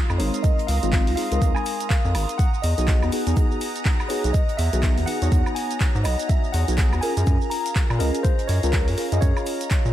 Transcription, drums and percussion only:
0.10 high woodblock, shaker
0.20 open hi-hat, shaker
0.34 closed hi-hat, shaker
0.44 kick, closed hi-hat, shaker
0.59 closed hi-hat, shaker
0.68 snare, open hi-hat, shaker
0.83 closed hi-hat, shaker
0.93 kick, snare, clap, closed hi-hat, shaker
1.07 open hi-hat, shaker
1.17 snare, open hi-hat, shaker
1.32 closed hi-hat, shaker
1.42 kick, closed hi-hat, shaker
1.56 high woodblock, shaker
1.66 open hi-hat, shaker
1.81 closed hi-hat, shaker
1.90 kick, snare, clap, closed hi-hat, shaker
2.05 shaker
2.15 open hi-hat, high woodblock, shaker
2.29 closed hi-hat, shaker
2.39 kick, closed hi-hat, shaker
2.54 shaker
2.64 open hi-hat, shaker
2.78 closed hi-hat, shaker
2.88 kick, snare, clap, closed hi-hat, shaker
3.02 high woodblock, shaker
3.12 open hi-hat, shaker
3.27 closed hi-hat, shaker
3.37 kick, closed hi-hat, shaker
3.51 shaker
3.61 open hi-hat, shaker
3.76 closed hi-hat, shaker
3.85 kick, snare, clap, closed hi-hat, shaker
4.00 high woodblock, shaker
4.10 open hi-hat, shaker
4.24 closed hi-hat, shaker
4.34 kick, closed hi-hat, shaker
4.49 closed hi-hat, shaker
4.59 snare, open hi-hat, shaker
4.73 closed hi-hat, shaker
4.83 kick, snare, clap, closed hi-hat, shaker
4.98 open hi-hat, shaker
5.07 snare, open hi-hat, shaker
5.22 closed hi-hat, shaker
5.32 kick, closed hi-hat, shaker
5.46 high woodblock, shaker
5.56 open hi-hat, shaker
5.71 closed hi-hat, shaker
5.80 kick, snare, clap, closed hi-hat, shaker
5.95 shaker
6.04 open hi-hat, high woodblock, shaker
6.20 closed hi-hat, shaker
6.29 kick, closed hi-hat, shaker
6.44 shaker
6.54 open hi-hat, shaker
6.68 closed hi-hat, shaker
6.78 kick, snare, clap, closed hi-hat, shaker
6.93 high woodblock, shaker
7.02 open hi-hat, shaker
7.17 closed hi-hat, shaker
7.27 kick, closed hi-hat, shaker
7.42 shaker
7.51 open hi-hat, shaker
7.66 closed hi-hat, shaker
7.75 kick, snare, clap, closed hi-hat, shaker
7.90 high woodblock, shaker
8.00 open hi-hat, shaker
8.15 closed hi-hat, shaker
8.25 kick, closed hi-hat, shaker
8.39 closed hi-hat, shaker
8.49 snare, open hi-hat, shaker
8.63 closed hi-hat, shaker
8.73 kick, snare, clap, closed hi-hat, shaker
8.88 open hi-hat, shaker
8.97 snare, open hi-hat, shaker
9.12 closed hi-hat, shaker
9.22 kick, closed hi-hat, shaker
9.37 high woodblock, shaker
9.46 open hi-hat, shaker
9.61 closed hi-hat, shaker
9.70 kick, snare, clap, closed hi-hat, shaker
9.85 shaker

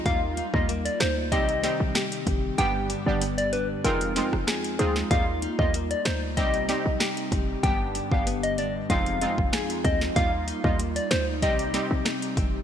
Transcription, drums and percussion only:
0.06 kick, closed hi-hat
0.37 closed hi-hat
0.54 kick
0.69 closed hi-hat
0.86 closed hi-hat
1.00 cross-stick, snare, closed hi-hat
1.32 kick, closed hi-hat
1.49 closed hi-hat
1.63 snare, closed hi-hat
1.95 cross-stick, snare, closed hi-hat
2.12 closed hi-hat
2.27 kick, closed hi-hat
2.58 closed hi-hat
2.90 closed hi-hat
3.22 closed hi-hat
3.38 closed hi-hat
3.53 closed hi-hat
3.85 closed hi-hat
4.01 closed hi-hat
4.16 snare, closed hi-hat
4.33 cross-stick
4.47 cross-stick, snare, closed hi-hat
4.64 closed hi-hat
4.79 closed hi-hat
4.96 snare
5.11 kick, closed hi-hat
5.42 closed hi-hat
5.59 kick
5.74 closed hi-hat
5.91 closed hi-hat
6.05 cross-stick, snare, closed hi-hat
6.37 kick, closed hi-hat
6.54 closed hi-hat
6.69 snare, closed hi-hat
7.00 cross-stick, snare, closed hi-hat
7.17 closed hi-hat
7.32 kick, closed hi-hat
7.63 kick, closed hi-hat
7.95 closed hi-hat
8.12 kick
8.27 closed hi-hat
8.43 closed hi-hat
8.58 closed hi-hat
8.90 kick, closed hi-hat
9.06 closed hi-hat
9.21 closed hi-hat
9.38 kick
9.53 cross-stick, snare, closed hi-hat
9.70 closed hi-hat
9.85 kick, closed hi-hat
10.01 snare
10.16 kick, closed hi-hat
10.48 closed hi-hat
10.64 kick
10.80 closed hi-hat
10.96 closed hi-hat
11.11 cross-stick, snare, closed hi-hat
11.42 kick, closed hi-hat
11.59 closed hi-hat
11.74 snare, closed hi-hat
12.05 cross-stick, snare, closed hi-hat
12.22 closed hi-hat
12.37 kick, closed hi-hat

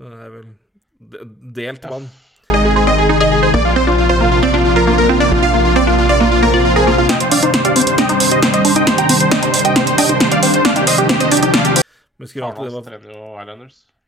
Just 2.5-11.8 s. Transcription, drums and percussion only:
7.09 snare, closed hi-hat
7.20 closed hi-hat
7.31 open hi-hat
7.43 closed hi-hat
7.54 snare, closed hi-hat
7.65 closed hi-hat
7.76 open hi-hat
7.81 closed hi-hat
7.87 closed hi-hat
7.98 snare, closed hi-hat
8.09 closed hi-hat
8.20 open hi-hat
8.31 closed hi-hat
8.43 snare, closed hi-hat
8.54 closed hi-hat
8.65 open hi-hat
8.76 closed hi-hat
8.87 snare, closed hi-hat
8.98 closed hi-hat
9.09 open hi-hat
9.20 closed hi-hat
9.32 snare, closed hi-hat
9.43 closed hi-hat
9.54 open hi-hat
9.59 closed hi-hat
9.65 closed hi-hat
9.76 snare, closed hi-hat
9.87 closed hi-hat
9.98 open hi-hat
10.09 closed hi-hat
10.20 snare, closed hi-hat
10.32 closed hi-hat
10.43 open hi-hat
10.54 closed hi-hat
10.65 snare, closed hi-hat
10.76 closed hi-hat
10.87 open hi-hat
10.98 closed hi-hat
11.09 snare, closed hi-hat
11.20 closed hi-hat
11.31 open hi-hat
11.37 closed hi-hat
11.43 closed hi-hat
11.54 snare, closed hi-hat
11.65 closed hi-hat
11.76 open hi-hat

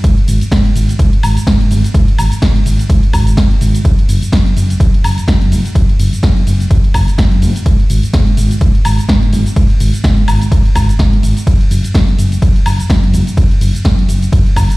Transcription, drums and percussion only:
0.04 kick, closed hi-hat, ride, cabasa
0.17 closed hi-hat
0.28 open hi-hat, cabasa
0.41 closed hi-hat, cabasa
0.52 kick, snare, closed hi-hat, ride, cabasa
0.65 closed hi-hat
0.76 open hi-hat, cabasa
0.89 closed hi-hat, cabasa
0.99 kick, closed hi-hat, ride, cabasa
1.13 closed hi-hat
1.23 open hi-hat, cabasa, high woodblock
1.37 closed hi-hat, cabasa
1.47 kick, snare, closed hi-hat, ride
1.61 closed hi-hat
1.71 open hi-hat, cabasa
1.84 closed hi-hat, cabasa
1.94 kick, closed hi-hat, ride, cabasa
2.08 closed hi-hat
2.19 open hi-hat, cabasa, high woodblock
2.32 closed hi-hat, cabasa
2.42 kick, snare, closed hi-hat, ride, cabasa
2.56 closed hi-hat
2.66 open hi-hat, cabasa
2.79 closed hi-hat, cabasa
2.90 kick, closed hi-hat, ride, cabasa
3.03 closed hi-hat
3.13 kick, open hi-hat, cabasa, high woodblock
3.27 closed hi-hat, cabasa
3.37 kick, snare, closed hi-hat, ride
3.51 closed hi-hat
3.61 open hi-hat, cabasa
3.75 closed hi-hat, cabasa
3.85 kick, closed hi-hat, ride, cabasa
3.99 closed hi-hat
4.09 open hi-hat, cabasa
4.22 closed hi-hat, cabasa
4.32 kick, snare, closed hi-hat, ride
4.46 closed hi-hat
4.57 open hi-hat, cabasa
4.70 closed hi-hat, cabasa
4.80 kick, closed hi-hat, ride, cabasa
4.94 closed hi-hat
5.04 open hi-hat, cabasa, high woodblock
5.18 closed hi-hat, cabasa
5.28 kick, snare, closed hi-hat, ride, cabasa
5.42 closed hi-hat
5.52 open hi-hat, cabasa
5.66 closed hi-hat, cabasa
5.75 kick, closed hi-hat, ride, cabasa
5.89 closed hi-hat
5.99 open hi-hat, cabasa
6.13 closed hi-hat, cabasa
6.23 kick, snare, closed hi-hat, ride
6.37 closed hi-hat
6.47 open hi-hat, cabasa
6.60 closed hi-hat, cabasa
6.71 kick, closed hi-hat, ride, cabasa
6.84 closed hi-hat
6.94 kick, open hi-hat, cabasa, high woodblock
7.08 closed hi-hat, cabasa
7.18 kick, snare, closed hi-hat, ride, cabasa
7.32 closed hi-hat
7.42 open hi-hat, cabasa
7.56 closed hi-hat, cabasa
7.66 kick, closed hi-hat, ride, cabasa
7.79 closed hi-hat
7.90 open hi-hat, cabasa
8.03 closed hi-hat, cabasa
8.13 kick, snare, closed hi-hat, ride, cabasa
8.27 closed hi-hat
8.37 open hi-hat, cabasa
8.51 closed hi-hat, cabasa
8.61 kick, closed hi-hat, ride, cabasa
8.75 closed hi-hat
8.85 open hi-hat, cabasa, high woodblock
8.99 closed hi-hat, cabasa
9.09 kick, snare, closed hi-hat, ride
9.22 closed hi-hat
9.33 open hi-hat, cabasa
9.46 closed hi-hat, cabasa
9.56 kick, closed hi-hat, ride, cabasa
9.70 closed hi-hat
9.80 open hi-hat, cabasa
9.94 closed hi-hat, cabasa
10.04 kick, snare, closed hi-hat, ride, cabasa
10.18 closed hi-hat
10.28 open hi-hat, cabasa, high woodblock
10.42 closed hi-hat, cabasa
10.52 kick, closed hi-hat, ride, cabasa
10.65 closed hi-hat
10.75 kick, open hi-hat, cabasa, high woodblock
10.89 closed hi-hat, cabasa
10.99 kick, snare, closed hi-hat, ride, cabasa
11.13 closed hi-hat
11.23 open hi-hat, cabasa
11.37 closed hi-hat, cabasa
11.47 kick, closed hi-hat, ride, cabasa
11.61 closed hi-hat
11.71 open hi-hat, cabasa
11.84 closed hi-hat, cabasa
11.95 kick, snare, closed hi-hat, ride, cabasa
12.08 closed hi-hat
12.19 open hi-hat, cabasa
12.32 closed hi-hat, cabasa
12.42 kick, closed hi-hat, ride, cabasa
12.56 closed hi-hat
12.66 open hi-hat, cabasa, high woodblock
12.80 closed hi-hat, cabasa
12.90 kick, snare, closed hi-hat, ride, cabasa
13.03 closed hi-hat
13.14 open hi-hat, cabasa
13.27 closed hi-hat, cabasa
13.37 kick, closed hi-hat, ride, cabasa
13.51 closed hi-hat
13.61 open hi-hat, cabasa
13.75 closed hi-hat, cabasa
13.85 kick, snare, closed hi-hat, ride, cabasa
13.99 closed hi-hat
14.09 open hi-hat, cabasa
14.22 closed hi-hat, cabasa
14.32 kick, closed hi-hat, ride, cabasa
14.46 closed hi-hat
14.56 kick, open hi-hat, cabasa, high woodblock
14.70 closed hi-hat, cabasa

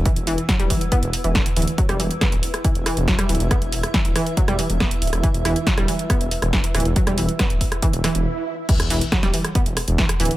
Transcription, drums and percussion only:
0.06 kick, closed hi-hat
0.16 closed hi-hat
0.27 open hi-hat
0.38 closed hi-hat
0.49 kick, snare, closed hi-hat
0.60 closed hi-hat
0.70 kick, open hi-hat
0.81 closed hi-hat
0.92 kick, closed hi-hat
1.03 closed hi-hat
1.13 open hi-hat
1.24 closed hi-hat
1.35 kick, snare, closed hi-hat
1.46 closed hi-hat
1.57 open hi-hat
1.62 closed hi-hat
1.67 closed hi-hat
1.78 kick, closed hi-hat
1.89 cross-stick, closed hi-hat
2.00 open hi-hat
2.11 closed hi-hat
2.21 kick, cross-stick, snare, closed hi-hat
2.32 closed hi-hat
2.43 open hi-hat
2.54 cross-stick, closed hi-hat
2.64 kick, closed hi-hat
2.75 closed hi-hat
2.86 cross-stick, open hi-hat
2.97 closed hi-hat
3.08 kick, snare, closed hi-hat
3.19 cross-stick, closed hi-hat
3.29 open hi-hat
3.35 closed hi-hat
3.40 closed hi-hat
3.51 kick, cross-stick, closed hi-hat
3.62 closed hi-hat
3.72 open hi-hat
3.83 cross-stick, closed hi-hat
3.94 kick, snare, closed hi-hat
4.05 closed hi-hat
4.16 cross-stick, open hi-hat
4.26 closed hi-hat
4.37 kick, closed hi-hat
4.48 cross-stick, closed hi-hat
4.59 open hi-hat
4.70 closed hi-hat
4.80 kick, cross-stick, snare, closed hi-hat
4.91 closed hi-hat
5.02 open hi-hat
5.07 closed hi-hat
5.13 cross-stick, closed hi-hat
5.23 kick, closed hi-hat
5.34 closed hi-hat
5.45 cross-stick, open hi-hat
5.56 closed hi-hat
5.67 kick, snare, closed hi-hat
5.78 cross-stick, closed hi-hat
5.88 open hi-hat
5.99 closed hi-hat
6.10 kick, cross-stick, closed hi-hat
6.21 closed hi-hat
6.31 open hi-hat
6.42 cross-stick, closed hi-hat
6.53 kick, snare, closed hi-hat
6.64 closed hi-hat
6.75 cross-stick, open hi-hat
6.80 closed hi-hat
6.85 closed hi-hat
6.96 kick, closed hi-hat
7.07 cross-stick, closed hi-hat
7.18 open hi-hat
7.29 closed hi-hat
7.39 kick, cross-stick, snare, closed hi-hat
7.50 closed hi-hat
7.61 kick, open hi-hat
7.72 cross-stick, closed hi-hat
7.82 kick, closed hi-hat
7.93 closed hi-hat
8.04 cross-stick, snare, open hi-hat
8.15 closed hi-hat
8.69 kick, closed hi-hat, crash
8.80 cross-stick, closed hi-hat
8.90 open hi-hat
9.01 closed hi-hat
9.12 kick, cross-stick, snare, closed hi-hat
9.23 snare, closed hi-hat
9.34 open hi-hat
9.44 cross-stick, closed hi-hat
9.55 kick, closed hi-hat
9.66 closed hi-hat
9.77 cross-stick, open hi-hat
9.88 closed hi-hat
9.98 kick, snare, closed hi-hat
10.09 cross-stick, closed hi-hat
10.20 open hi-hat
10.25 closed hi-hat
10.31 closed hi-hat

